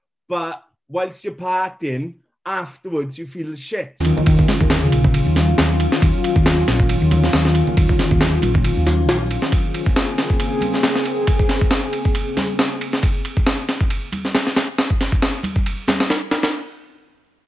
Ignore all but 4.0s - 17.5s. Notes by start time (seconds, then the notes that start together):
Already playing: D#2 D#3 F#3 C#4 F4
4.05 D#3, ride
4.16 D#3, low conga
4.26 D#2 D#3, kick, ride
4.39 kick, low conga
4.48 G#3, snare, ride
4.60 D#2 D#3, kick, low conga
4.70 D#3, snare, ride
4.82 C#3
4.92 A#1, ride
5.04 kick, low conga
5.14 ride
5.26 D#2
5.36 snare, ride, high conga
5.48 F#3
5.58 D#2, snare, ride
5.79 D#3, ride
5.92 D#3, snare
6.02 D#2, kick, ride
6.24 ride
6.36 D#2, kick
6.46 snare, ride
6.68 A#1, snare, ride
6.80 kick
6.89 ride
7.02 D#2
7.11 ride, high conga, low conga
7.24 snare
7.33 D#2, snare, ride
7.45 snare
7.55 ride
7.67 low conga
7.77 D#2, kick, ride
7.89 kick, low conga
7.99 snare, ride
8.11 D#2, kick, low conga
8.21 snare, ride
8.42 A#1, ride, high conga
8.54 kick, low conga
8.64 ride
8.77 D#2
8.87 snare, ride, high conga
9.08 A#1, snare, ride
9.30 C#3 A#3 C4 G#4, ride
9.42 snare
9.52 kick, ride
9.74 ride
9.86 kick
9.96 snare, ride
10.18 snare, ride
10.30 kick
10.40 ride
10.61 ride, high conga
10.74 snare
10.83 snare, ride
10.95 snare
11.05 ride
11.27 kick, ride
11.39 kick
11.49 snare, ride
11.61 kick
11.71 snare, ride
11.93 ride
12.05 kick
12.15 ride
12.37 snare, ride, high conga
12.59 snare, ride
12.81 ride
12.93 snare
13.03 kick, ride
13.25 ride
13.37 kick
13.46 snare, ride
13.69 snare, ride
13.81 kick
13.90 ride
14.12 ride, high conga
14.25 snare
14.35 snare, ride
14.47 snare
14.56 snare, ride
14.78 snare, ride
14.90 kick
15.01 snare, ride
15.12 kick
15.22 snare, ride
15.43 ride, high conga
15.56 kick
15.66 ride
15.88 snare, ride, high conga
16.00 snare, ride
16.10 snare, ride
16.31 snare, ride
16.43 snare, ride